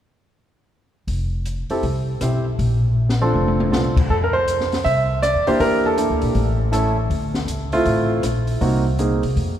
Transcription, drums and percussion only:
1.08 kick, open hi-hat
1.46 closed hi-hat
1.70 open hi-hat
1.83 kick, open hi-hat
2.21 cross-stick, closed hi-hat
2.59 kick, open hi-hat
3.09 snare
3.22 mid tom
3.35 high tom
3.48 high tom
3.60 high tom
3.73 snare
3.96 kick, crash
4.10 kick
4.48 closed hi-hat
4.60 snare
4.72 snare, open hi-hat
4.85 kick, open hi-hat
5.23 cross-stick, closed hi-hat
5.47 open hi-hat
5.60 kick, open hi-hat
5.98 closed hi-hat
6.22 open hi-hat
6.35 kick, open hi-hat
6.73 cross-stick, closed hi-hat
7.10 kick, open hi-hat
7.34 snare
7.48 closed hi-hat
7.72 open hi-hat
7.86 kick, open hi-hat
8.23 cross-stick, closed hi-hat
8.47 open hi-hat
8.61 kick, open hi-hat
8.99 closed hi-hat
9.23 open hi-hat
9.37 kick, open hi-hat

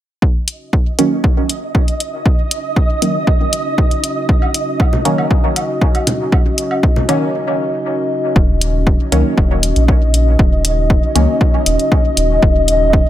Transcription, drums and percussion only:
0.22 kick
0.48 closed hi-hat
0.73 kick
0.99 closed hi-hat
1.24 kick
1.49 closed hi-hat
1.75 kick
1.88 closed hi-hat
2.00 closed hi-hat
2.26 kick
2.51 closed hi-hat
2.76 kick
3.02 closed hi-hat
3.27 kick
3.53 closed hi-hat
3.78 kick
3.91 closed hi-hat
4.04 closed hi-hat
4.29 kick
4.42 low woodblock
4.54 closed hi-hat
4.80 kick, low woodblock
4.93 low conga
5.05 closed hi-hat
5.18 low woodblock
5.31 kick
5.56 closed hi-hat, low woodblock
5.81 kick
5.95 closed hi-hat, low woodblock
6.07 closed hi-hat, low conga
6.32 kick, low woodblock
6.58 closed hi-hat
6.71 low woodblock
6.83 kick
6.96 low conga
7.09 closed hi-hat, low woodblock
8.36 kick
8.61 closed hi-hat
8.87 kick
9.12 closed hi-hat
9.38 kick
9.63 closed hi-hat
9.76 closed hi-hat
9.88 kick
10.14 closed hi-hat
10.39 kick
10.65 closed hi-hat
10.90 kick
11.16 closed hi-hat
11.41 kick
11.66 closed hi-hat
11.79 closed hi-hat
11.92 kick
12.17 closed hi-hat
12.43 kick
12.68 closed hi-hat
12.93 kick

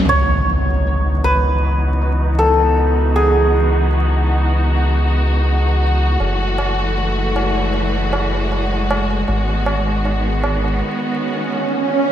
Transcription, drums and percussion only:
6.20 tabla na
6.42 tabla na
6.58 tabla na
6.79 tabla na
6.98 tabla na
7.36 tabla na
7.57 tabla na
7.74 tabla na
7.96 tabla na
8.13 tabla na
8.35 tabla na
8.52 tabla na
8.73 tabla na
8.91 tabla na
9.11 tabla na
9.28 tabla na
9.49 tabla na
9.66 tabla na
9.87 tabla na
10.05 tabla na
10.44 tabla na
10.64 tabla na

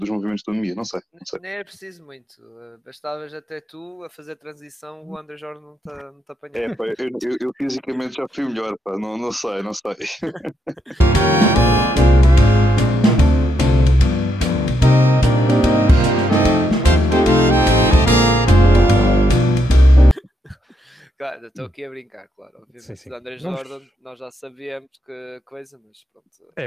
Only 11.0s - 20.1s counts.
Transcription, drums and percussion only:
11.00 kick, ride
11.15 kick, hi-hat pedal, ride
11.41 snare, ride
11.55 kick, ride
11.96 kick, hi-hat pedal, ride
12.23 ride
12.37 kick, ride
12.78 kick, hi-hat pedal, ride
13.04 snare, ride
13.18 kick, ride
13.59 kick, hi-hat pedal, ride
13.86 ride
14.00 kick, ride
14.41 kick, hi-hat pedal, ride
14.68 ride
14.82 kick, ride
15.22 kick, hi-hat pedal, ride
15.49 ride
15.63 kick, ride
15.89 kick, crash
16.03 hi-hat pedal
16.17 snare
16.31 snare
16.45 kick, ride
16.71 snare
16.85 kick, hi-hat pedal, ride
17.12 ride
17.26 kick, ride
17.66 kick, hi-hat pedal, ride
17.93 kick, ride
18.07 kick, ride
18.48 kick, hi-hat pedal, ride
18.75 ride
18.89 kick, ride
19.30 kick, hi-hat pedal, ride
19.57 ride
19.70 kick, ride

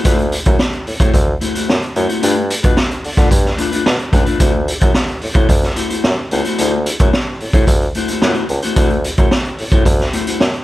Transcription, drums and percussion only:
0.05 kick, closed hi-hat
0.18 closed hi-hat
0.32 closed hi-hat
0.45 kick, closed hi-hat
0.59 snare
0.73 closed hi-hat
0.87 open hi-hat
1.00 kick, closed hi-hat
1.14 kick, closed hi-hat
1.41 closed hi-hat
1.55 closed hi-hat
1.70 snare
1.82 closed hi-hat
1.96 closed hi-hat
2.09 closed hi-hat
2.23 closed hi-hat
2.50 closed hi-hat
2.63 kick, closed hi-hat
2.77 snare
2.91 closed hi-hat
3.04 open hi-hat
3.17 kick, snare, closed hi-hat
3.31 kick, closed hi-hat
3.45 snare
3.58 closed hi-hat
3.72 closed hi-hat
3.86 snare
3.99 closed hi-hat
4.13 kick, closed hi-hat
4.26 closed hi-hat
4.40 kick, closed hi-hat
4.68 closed hi-hat
4.81 kick, closed hi-hat
4.94 snare
5.08 closed hi-hat
5.21 open hi-hat
5.35 kick, closed hi-hat
5.49 kick, closed hi-hat
5.62 snare, closed hi-hat
5.76 closed hi-hat
5.90 closed hi-hat
6.04 snare
6.31 closed hi-hat
6.45 closed hi-hat
6.58 closed hi-hat
6.86 closed hi-hat
6.99 kick, closed hi-hat
7.13 snare
7.40 open hi-hat
7.53 kick, closed hi-hat
7.67 kick, closed hi-hat
7.81 closed hi-hat
7.95 closed hi-hat
8.08 closed hi-hat
8.22 snare
8.34 closed hi-hat
8.49 closed hi-hat
8.62 closed hi-hat
8.76 kick, closed hi-hat
8.90 closed hi-hat
9.04 closed hi-hat
9.17 kick, closed hi-hat
9.31 snare
9.45 closed hi-hat
9.58 open hi-hat
9.72 kick, closed hi-hat
9.85 kick, closed hi-hat
9.99 snare, closed hi-hat
10.13 closed hi-hat
10.27 closed hi-hat
10.40 snare
10.53 closed hi-hat

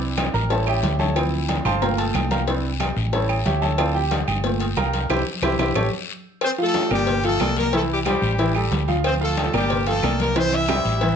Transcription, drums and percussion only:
0.01 high conga
0.17 cowbell, high conga, low timbale, low agogo, short guiro, claves
0.34 high conga, short guiro
0.50 cowbell, high conga, low agogo, long guiro
0.66 high conga, low agogo, claves
0.83 cowbell, high conga, low timbale, short guiro
0.99 high conga, low agogo, short guiro
1.16 cowbell, high conga, low agogo, long guiro, claves
1.32 high conga
1.48 cowbell, high conga, low timbale, low agogo, short guiro
1.65 high conga, low conga, low agogo, short guiro, claves
1.81 cowbell, high conga, low conga, long guiro
1.98 cowbell, high conga, low agogo
2.14 cowbell, high conga, low timbale, low agogo, short guiro, claves
2.31 cowbell, high conga, short guiro
2.47 cowbell, high conga, low agogo, long guiro
2.64 high conga
2.80 cowbell, high conga, low timbale, low agogo, short guiro, claves
2.97 high conga, short guiro
3.13 cowbell, low agogo, long guiro
3.29 low agogo, claves
3.45 cowbell, high conga, low timbale, short guiro
3.62 high conga, low agogo, short guiro
3.78 cowbell, high conga, low agogo, long guiro, claves
3.95 high conga
4.11 cowbell, high conga, low timbale, low agogo, short guiro
4.28 high conga, low conga, low agogo, short guiro, claves
4.44 cowbell, high conga, long guiro
4.60 cowbell, high conga, low agogo
4.77 cowbell, high conga, low timbale, low agogo, short guiro, claves
4.93 cowbell, high conga, short guiro
5.10 cowbell, high conga, high timbale, long guiro, claves
5.43 cowbell, high conga, high timbale, long guiro, claves
5.59 cowbell, high conga, high timbale, long guiro, claves
5.75 cowbell, high conga, high timbale, long guiro, claves
6.41 cowbell, high conga, low agogo, long guiro, claves
6.58 high conga
6.74 cowbell, high conga, low timbale, low agogo, short guiro
6.91 high conga, low conga, low agogo, short guiro, claves
7.07 cowbell, high conga, low conga, long guiro
7.24 cowbell, high conga, low agogo
7.40 cowbell, high conga, low timbale, low agogo, short guiro, claves
7.56 cowbell, high conga, short guiro
7.73 cowbell, high conga, low agogo, long guiro
7.90 high conga
8.05 cowbell, high conga, low timbale, low agogo, short guiro, claves
8.22 high conga, short guiro
8.38 cowbell, high conga, low agogo, long guiro
8.55 low agogo, claves
8.72 cowbell, high conga, low timbale, short guiro
8.88 high conga, low agogo, short guiro
9.04 cowbell, high conga, low agogo, long guiro, claves
9.21 high conga
9.37 cowbell, high conga, low timbale, low agogo, short guiro
9.53 high conga, low conga, low agogo, short guiro, claves
9.70 cowbell, high conga, low conga, long guiro
9.86 cowbell, high conga, low agogo
10.03 cowbell, high conga, low timbale, low agogo, short guiro, claves
10.19 cowbell, high conga, short guiro
10.36 cowbell, high conga, high timbale, low agogo, long guiro
10.52 high conga, high timbale
10.68 cowbell, high conga, high timbale, low agogo, short guiro, claves
10.85 high conga, short guiro
11.01 cowbell, low timbale, low agogo, long guiro

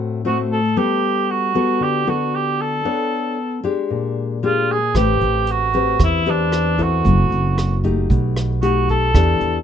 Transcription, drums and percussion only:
4.95 kick, cross-stick, closed hi-hat
5.21 closed hi-hat
5.47 closed hi-hat
5.73 kick, closed hi-hat
6.00 kick, cross-stick, closed hi-hat
6.26 closed hi-hat
6.52 cross-stick, closed hi-hat
6.79 kick, closed hi-hat
7.05 kick, closed hi-hat
7.32 closed hi-hat
7.58 cross-stick, closed hi-hat
7.84 kick, closed hi-hat
8.10 kick, closed hi-hat
8.36 cross-stick, closed hi-hat
8.63 closed hi-hat
8.88 kick, closed hi-hat
9.14 kick, cross-stick, closed hi-hat
9.41 closed hi-hat

